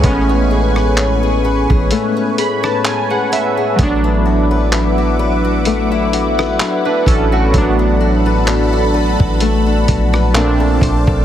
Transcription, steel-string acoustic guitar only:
X:1
M:4/4
L:1/16
Q:"Swing 16ths" 1/4=64
K:A
V:1 name="Steel-string acoustic guitar"
[A,CGB] C G B C G B G A, C G B C G B G | A, E F B E F B F A, E F B E F B F | A, D F B D F B F A, D F B _B, A =c A |]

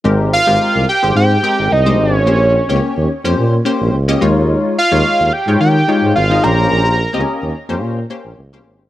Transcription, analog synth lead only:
X:1
M:4/4
L:1/8
Q:1/4=108
K:Bbdor
V:1 name="Analog synth lead"
z f2 g g2 e d- | d3 z4 z | z f2 g g2 f b- | b3 z4 z |]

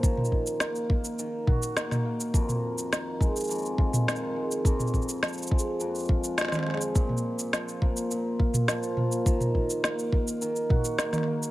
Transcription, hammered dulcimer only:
X:1
M:4/4
L:1/8
Q:1/4=104
K:Fphr
V:1 name="Hammered dulcimer" clef=bass
E,2 B, B, E, G B, B, | F,,2 E, A, F,, F E, A, | F,,2 F, A, F,, F F, A, | B,,2 F, B, B,, F F, B, |
E,2 B, B, E, G B, B, |]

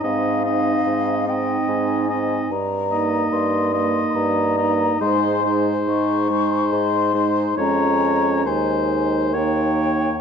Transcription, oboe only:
X:1
M:3/4
L:1/8
Q:1/4=71
K:Ab
V:1 name="Oboe"
e e2 e2 e | z e2 e2 e | c c2 c2 c | d2 c2 d2 |]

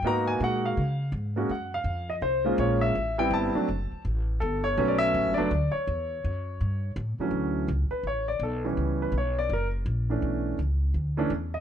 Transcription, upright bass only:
X:1
M:4/4
L:1/8
Q:"Swing" 1/4=165
K:D
V:1 name="Upright bass" clef=bass
^G,,2 ^A,,2 C,2 G,,2 | F,,2 ^E,,2 =C,,2 ^A,,,2 | A,,,2 G,,, z F,,, z A,,,2 | G,,,2 B,,,2 (3A,,, G,,, F,,, D,, z |
E,,2 F,,2 G,,2 A,, z | D,,2 C,, z A,,,2 B,,,2 | C,,2 B,,,2 F,,,2 ^A,,,2 | B,,,2 C,,2 D,,2 E,,2 |]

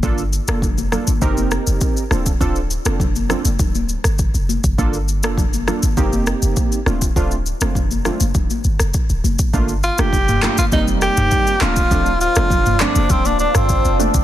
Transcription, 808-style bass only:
X:1
M:4/4
L:1/16
Q:1/4=101
K:Dphr
V:1 name="808-style bass" clef=bass
G,,,3 F,,,4 G,,, F,,,3 F,,, z2 D,,,2 | D,,,3 F,,,4 F,,, D,,,3 G,,,2 F,,,2 F,,, | G,,,3 F,,,4 G,,, F,,,3 F,,, z2 D,,,2 | D,,,3 F,,,4 F,,, D,,, z G,,, F,,, z D,,, F,,, z |
G,,,3 F,,,4 G,,, F,,,3 F,,, z2 D,,,2 | D,,,3 F,,,4 F,,, D,,,3 G,,,2 F,,,2 F,,, |]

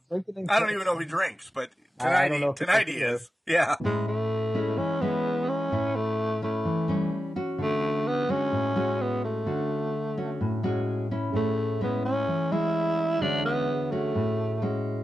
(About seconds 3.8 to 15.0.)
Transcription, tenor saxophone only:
X:1
M:4/4
L:1/8
Q:1/4=128
K:A
V:1 name="Tenor saxophone"
G, A,3 C B,2 C- | C A,2 A,4 z | A,2 B, C3 B, A,- | A,6 z2 |
A,2 B, C2 E3 | D B,2 A,4 z |]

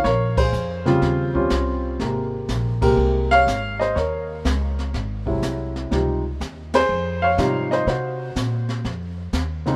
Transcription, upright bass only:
X:1
M:4/4
L:1/8
Q:"Swing" 1/4=123
K:Ab
V:1 name="Upright bass" clef=bass
B,,,2 F,,2 E,,2 C,,2 | A,,,2 B,,,2 C,,2 A,,,2 | E,,2 D,,2 A,,,2 C,,2 | D,,2 E,,2 F,,2 A,,2 |
C,2 B,,2 F,,2 E,,2 |]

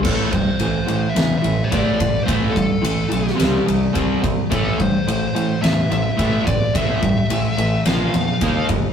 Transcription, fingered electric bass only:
X:1
M:4/4
L:1/8
Q:1/4=108
K:Aphr
V:1 name="Fingered electric bass" clef=bass
A,,, G,, A,,, A,, E,, A,,, A,,, A,,, | A,,, G,, A,,, =B,,, C,, C,, C,, C,, | A,,, G,, A,,, A,, E,, A,,, A,,, A,,, | A,,, G,, A,,, A,,, B,,, E,, ^D,, G,,, |]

